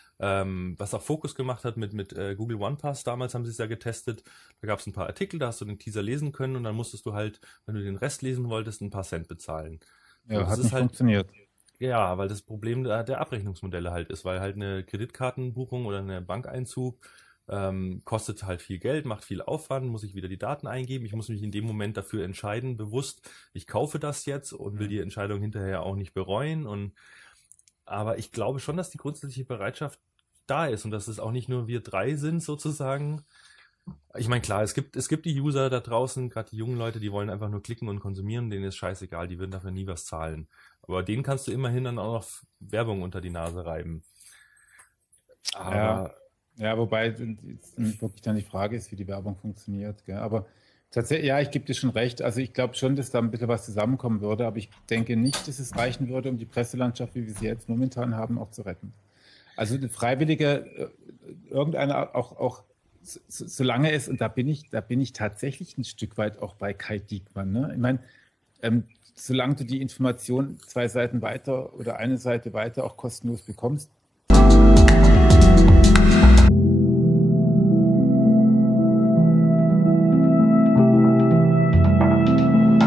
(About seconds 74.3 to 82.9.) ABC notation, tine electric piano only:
X:1
M:4/4
L:1/8
Q:"Swing 16ths" 1/4=112
K:Ador
V:1 name="Tine electric piano"
[D,B,G]3 [E,^G,F]4- [E,G,F] | [C,A,G]8- | [C,A,G]8 | [C,A,G]8 |]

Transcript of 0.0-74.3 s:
ähm, was auch Fokus gemacht hat mit, mit äh, Google OnePass. Damals haben sie es ja getestet. Da gab es ein paar Artikel, da hast du den Teaser lesen können und dann musstest du halt, wenn du den Rest lesen wolltest, ein paar Cent bezahlen. Ja, hat nicht halt, funktioniert. Ja, weil das Problem der, der Abrechnungsmodelle halt ist, weil halt eine Kreditkartenbuchung oder eine Bankeinzug ähm, kostet halt viel Geld, macht viel Aufwand, muss ich wieder die Daten eingeben. Ich muss mich in dem Moment dafür entscheiden, bewusst, ich kaufe das jetzt und will mhm. die Entscheidung hinterher auch nicht bereuen. Und aber ich glaube schon, dass die grundsätzliche Bereitschaft da ist und dass es auch nicht nur wir drei sind sozusagen. Ich meine, klar, es gibt, es gibt die User da draußen, gerade die jungen Leute, die wollen einfach nur klicken und konsumieren, denen ist scheißegal, die würden dafür nie was zahlen. Aber denen kannst du immerhin dann auch noch Werbung unter die Nase reiben. Aber ja. Ja, wobei wirklich dann die Frage ist, wie die Werbung funktioniert. Gell? Aber tatsächlich, ja, ich gebe dir schon recht. Also ich glaube schon, dass da ein bisschen was zusammenkommen würde, aber ich denke nicht, dass es reichen würde, um die Presselandschaft, wie wir sie jetzt momentan haben, auch zu retten. Also eine freiwillige, äh, irgendeine auch, auch so, solange es, und da bin ich, da bin ich tatsächlich ein Stück weit auch bei Kai Diekmann. Ne? Ich meine, ähm, solange du die Information zwei Seiten weiter oder eine Seite weiter auch kostenlos bekommst,